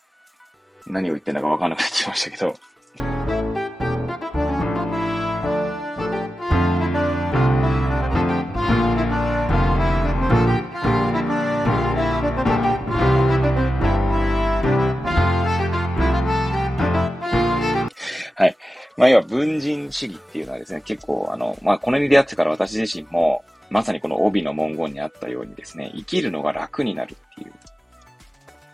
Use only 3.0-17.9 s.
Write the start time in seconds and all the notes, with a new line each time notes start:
Already playing: E1 E2 E3 A3 C#4 A4 C#5
3.25 A1 A2 E3 A3 C#4 E4 A4 E5
3.55 G4 G5
3.80 E1 E2 E3 A3 C#4 G4 A4 G5
4.08 F4 F5
4.21 E4 E5
4.33 D2 D3 F3 A3 D4 A4
4.38 D4 D5
4.48 C#4 C#5
4.59 A1 A2 F3 A3 D4 A4
4.75 F4 F5
4.89 E4 E5
5.42 D2 D3 F3 A3 D4 A4 D5
5.96 A1 A2 F3 A3 D4 A4
6.00 A5
6.12 G4 G5
6.39 F4 F5
6.50 F2 D3 F3 A3 C4 F4
6.80 E4 E5
6.94 D4 D5
7.31 C2 C3 D3 A3 C4 F4 F5
7.35 F4
7.61 E4 E5
7.89 D4 D5
8.02 C4 C5
8.11 F2 A4 A#4 A#5
8.15 F2 D3 F3 A3 C4 F4 A4 A5
8.29 G4 G5
8.47 G1
8.54 G#1 F4 F5
8.61 A1
8.67 A#1 A#2 D3 F3 A#3
8.71 F4
8.96 E4 E5
9.10 D4 D5
9.49 F1 F2 D3 F3 A#3 F4
9.54 F5
9.77 E4 E5
10.04 D4 D5
10.18 C4 C5
10.30 A#1 A#2 D3 F3 A#3 F4 A4
10.34 A5
10.47 G4 G5
10.74 F4 F5
10.82 A#1 A#2 D3 G3 A#3
10.86 G4
11.14 E4 E5
11.27 D4 D5
11.64 A#1 A#2 D3 G3 A#3
11.68 F4 G4 F5
11.95 E4 E5
12.22 D4 D5
12.36 C4 C5
12.45 A#1 A#2 D3 G3 A#3 G4 A4
12.49 A4 A5
12.63 G4 G5
12.80 A1
12.87 A#1 F4 F5
12.92 B1
12.97 C2 C3 E3 G3 C4 G4
13.29 E4 E5
13.42 D4 D5
13.55 C4 C5
13.79 G1 G2 E3 G3 C4 E4
13.84 E4 G4 E5
14.10 E4 E5
14.63 C2 C3 E3 G3 C4 D4 G4 D5
14.77 E4 E5
14.97 D2
15.04 D#2 F4 F5
15.10 E2
15.15 F2 C3 F3 A3 F4
15.45 A4 A5
15.60 G4 G5
15.72 F4 F5
15.96 C2 C3 F3 A3 E4 F4
16.01 E5
16.12 F4 F5
16.26 A4 A5
16.53 G4 G5
16.78 F2 C3 F3 A3 D4 F4
16.82 D5
16.94 E4 E5
17.21 F4 F5
17.31 A#1 A#2 D3 F3 A#3
17.35 F4
17.61 A4 A5
17.75 G4 G5